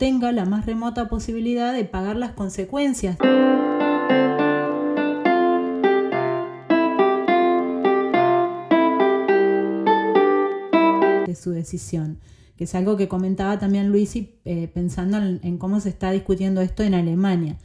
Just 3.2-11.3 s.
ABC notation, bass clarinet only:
X:1
M:7/8
L:1/8
Q:1/4=104
K:Flyd
V:1 name="Bass clarinet" clef=bass
G,,3 D,2 G,,2 | F,,3 C, z F,,2 | F,,3 C, z F,,2 | C,,3 G,, z C,,2 |]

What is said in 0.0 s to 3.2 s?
tenga la más remota posibilidad de pagar las consecuencias